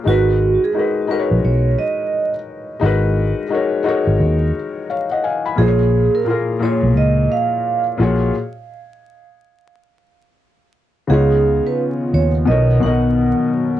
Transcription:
0.04 fingered electric bass G#1, felt piano G#3 D#4 F#4, vibraphone F#4
0.08 felt piano A#4 B4
0.64 vibraphone G#4
0.73 felt piano G#3 D#4 F#4
0.77 felt piano A#4 B4
1.07 felt piano G#3 D#4 F#4, vibraphone B4
1.11 felt piano A#4 B4
1.20 felt piano C#5
1.31 fingered electric bass A#1
1.44 fingered electric bass B1, vibraphone C#5
1.79 vibraphone D#5
2.80 fingered electric bass G#1, felt piano G#3 D#4 F#4
2.84 felt piano A#4 B4
3.49 felt piano G#3 D#4 F#4
3.53 felt piano A#4 C#5
3.83 felt piano G#3 D#4 F#4
3.87 felt piano A#4 C#5
4.07 fingered electric bass G#1
4.20 fingered electric bass D#2
4.90 felt piano C#5 F5
5.11 felt piano D#5 F#5
5.24 felt piano F5 G#5
5.45 felt piano G#5 B5
5.56 fingered electric bass A#1, felt piano A#2 A#3 F4, vibraphone G#4
5.60 felt piano G#4 C5
5.68 felt piano C#5
6.15 vibraphone A#4
6.25 felt piano A#2 A#3 F4
6.29 felt piano G#4 A#4
6.59 felt piano A#2 A#3 F4, vibraphone C#5
6.63 felt piano G#4 C#5
6.83 fingered electric bass B1
6.96 fingered electric bass C#2, vibraphone D#5
7.32 vibraphone F5
7.97 fingered electric bass A#1, felt piano A#2 A#3 F4 F#4
8.02 felt piano G#4 C#5
11.07 fingered electric bass C#2, felt piano C#3 B3 D#4, analog synth pad D#3 B3 C#4 F4, vibraphone G#4
11.12 felt piano F4 C#5
11.67 vibraphone B4
12.14 fingered electric bass D#2, vibraphone C#5
12.46 fingered electric bass B1, felt piano B2 B3 D#4, analog synth pad F#3 A#4, vibraphone D#5
12.50 felt piano A#4 C#5
12.80 fingered electric bass B1, felt piano B2 B3 D#4, vibraphone F#5
12.84 felt piano A#4 D#5

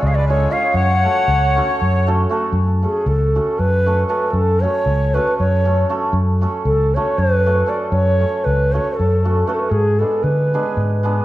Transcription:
Already playing: hammered dulcimer G#3
0.02 fingered electric bass C#2, accordion G#4, ney D5
0.07 accordion C#5, ney F5
0.15 accordion B4, ney D5
0.28 hammered dulcimer G#3 C#4 F4 G#4, accordion A4, ney C#5
0.51 hammered dulcimer G#3 C#4 F4 G#4, accordion C#5, ney F5
0.74 fingered electric bass F#2, accordion C#5, ney F#5
1.03 hammered dulcimer A3 C#4 F#4 A4
1.28 fingered electric bass C#2
1.55 hammered dulcimer A3 C#4 F#4 A4
1.82 fingered electric bass F#2
2.07 hammered dulcimer A3 C#4 F#4 A4
2.29 hammered dulcimer A3 C#4 F#4 A4
2.52 fingered electric bass F#2
2.82 hammered dulcimer A3 C#4 F#4 A4, ney G#4
3.06 fingered electric bass C#2, ney A4
3.35 hammered dulcimer A3 C#4 F#4 A4
3.59 fingered electric bass F#2, ney B4
3.86 hammered dulcimer A3 C#4 F#4 A4
4.08 hammered dulcimer A3 C#4 F#4 A4, ney B4
4.31 fingered electric bass F#2, ney A4
4.61 hammered dulcimer A3 C#4 F#4 A4, ney C#5
4.86 fingered electric bass C#2
5.14 hammered dulcimer A3 C#4 F#4 A4, ney B4
5.38 fingered electric bass F#2, ney C#5
5.65 hammered dulcimer A3 C#4 F#4 A4
5.89 hammered dulcimer A3 C#4 F#4 A4
6.13 fingered electric bass F#2
6.41 hammered dulcimer A3 C#4 F#4 A4
6.65 fingered electric bass C#2, ney A4
6.94 hammered dulcimer A3 C#4 F#4 A4, ney C#5
7.18 fingered electric bass F#2, ney B4
7.46 hammered dulcimer A3 C#4 F#4 A4
7.66 hammered dulcimer A3 C#4 F#4 A4, ney D5
7.90 fingered electric bass F#2, ney C#5
8.19 hammered dulcimer A3 C#4 F#4 A4
8.44 fingered electric bass C#2, ney B4
8.73 hammered dulcimer A3 C#4 F#4 A4, ney C#5
8.96 fingered electric bass F#2, ney A4
9.24 hammered dulcimer A3 C#4 F#4 A4
9.47 hammered dulcimer A3 C#4 F#4 A4, ney B4
9.54 ney A4
9.59 ney B4
9.70 fingered electric bass G#2, ney G#4
9.99 hammered dulcimer G#3 B3 D4 G#4, ney A4
10.23 fingered electric bass D3, ney B4
10.54 hammered dulcimer G#3 B3 D4 G#4
10.77 fingered electric bass G#2
11.03 hammered dulcimer G#3 B3 D4 G#4

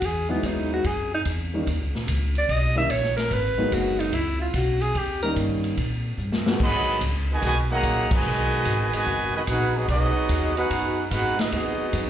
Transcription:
0.02 upright bass E2, alto saxophone G#4, kick, ride
0.29 grand piano F#3 G#3 B3 D#4 E4, alto saxophone B3
0.43 upright bass D#2, alto saxophone D#4, kick, hi-hat pedal, ride
0.74 alto saxophone F#4
0.84 upright bass F#2, alto saxophone G#4, kick, ride
1.15 alto saxophone D#4
1.25 upright bass E2, kick, hi-hat pedal, ride
1.54 grand piano D#3 G3 A#3 C#4 D#4
1.67 upright bass D#2, kick, ride
1.80 upright bass C#2
1.93 upright bass A#1, snare
2.07 upright bass C#2, kick, hi-hat pedal, ride
2.35 alto saxophone D5, ride
2.49 upright bass B1, alto saxophone D#5, kick, ride
2.75 grand piano D#3 G3 A#3 C#4 D#4, alto saxophone E5
2.90 upright bass A#1, alto saxophone C#5, kick, hi-hat pedal, ride
3.03 snare
3.17 alto saxophone A#4, snare, ride
3.31 upright bass G#1, alto saxophone B4, kick, ride
3.58 grand piano F#3 G#3 A#3 B3 D#4, muted upright bass stroke
3.71 upright bass F#1, alto saxophone F#4, kick, hi-hat pedal, ride
4.00 alto saxophone D#4, ride
4.13 upright bass C#2, alto saxophone E4, kick, ride
4.41 alto saxophone F4
4.53 upright bass B1, alto saxophone F#4, kick, hi-hat pedal, ride
4.81 alto saxophone G#4, ride
4.95 upright bass D#2, alto saxophone G4, kick, ride
5.22 grand piano D#3 G3 A#3 C#4 D#4, alto saxophone A#4
5.36 upright bass G2, kick, hi-hat pedal, ride
5.64 ride
5.77 upright bass A#2, kick, ride
6.17 upright bass G2, hi-hat pedal
6.32 snare
6.46 grand piano F#3 G#3 A#3 B3 F#4, snare
6.60 upright bass G#2, trombone section D#3 F#3 B3, trumpet section G#4 D#5 F#5 B5, kick, crash
7.01 upright bass C#2, kick, hi-hat pedal, ride
7.30 trombone section B2 D#3 G#3, trumpet section F#4 B4 D#5 G#5
7.41 upright bass B1, trombone section B2 D#3 G#3, kick, ride
7.46 trumpet section F#4 B4 D#5 G#5
7.70 trombone section D#3 F#3 A#3, trumpet section G#4 D#5 F#5 A#5
7.83 upright bass A#1, kick, hi-hat pedal, ride
8.11 trombone section B2 D#3 G#3, trumpet section F#4 B4 D#5 G#5, kick, crash
8.24 upright bass B1
8.65 upright bass G#1, kick, hi-hat pedal, ride
8.93 trombone section B2 D#3 G#3, trumpet section B4 D#5 G#5, muted upright bass stroke, ride
8.97 trumpet section F#4
9.06 upright bass F#1, kick
9.34 trombone section B2 D#3 G#3, trumpet section F#4 B4 D#5 G#5, muted upright bass stroke
9.47 upright bass A#1, trombone section B3 D#4 F#4, trumpet section D#4 G#4 B4 F#5, kick, hi-hat pedal, ride
9.75 trombone section F#3 B3 D#4, trumpet section B3 F#4 G#4 D#5
9.87 upright bass B1, trombone section F#3 B3 D#4, trumpet section B3 F#4 G#4 D#5, kick, ride
10.16 muted upright bass stroke
10.29 upright bass D#2, kick, hi-hat pedal, ride
10.56 trombone section B3 D#4 F#4, trumpet section D#4 G#4 B4 F#5, ride
10.70 upright bass F#2, kick, ride
11.09 upright bass G#2, trombone section B3 D#4 F#4, trumpet section D#4 G#4 B4 F5 F#5, kick, hi-hat pedal, ride
11.37 trombone section F#3 B3 D#4, trumpet section B3 F#4 G#4 D#5, snare, ride
11.51 upright bass D#2, trombone section F#3 B3 D#4, trumpet section B3 F#4 G#4 D#5, kick, ride
11.80 muted upright bass stroke
11.93 upright bass F#2, kick, hi-hat pedal, ride

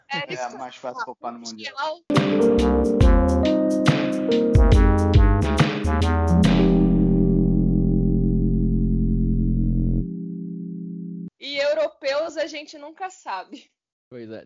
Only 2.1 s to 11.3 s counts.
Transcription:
Already playing: tine electric piano G#3 C4 D4 G#4 C5 D5
2.14 tine electric piano G3 G4, finger snap, snare, closed hi-hat, shaker
2.32 tine electric piano A4
2.40 tine electric piano A#3 A#4, shaker
2.58 fm bass C2, closed hi-hat, shaker
2.85 shaker
3.00 fm bass D#2, tine electric piano G3 C4 F4 C5, kick, closed hi-hat, shaker
3.29 shaker
3.43 tine electric piano D#4 D#5, closed hi-hat
3.71 shaker
3.85 finger snap, snare, closed hi-hat, shaker
4.12 shaker
4.29 tine electric piano A#3 A#4, closed hi-hat
4.54 fm bass D2, kick, shaker
4.72 fm bass F2, tine electric piano G#3 D#4 G4 G#4, kick, closed hi-hat, shaker
4.98 shaker
5.14 fm bass G2, kick, closed hi-hat
5.42 fm bass D2, snare, shaker
5.58 finger snap, snare, closed hi-hat, shaker
5.84 fm bass D#2, shaker
6.01 fm bass E2, closed hi-hat, shaker
6.28 tine electric piano F3, shaker
6.37 tine electric piano G#3
6.43 fm bass F1, tine electric piano C4, snare, open hi-hat, shaker
6.52 tine electric piano D#4
6.59 tine electric piano G4

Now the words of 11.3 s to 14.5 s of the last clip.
E europeus a gente nunca sabe. Pois é.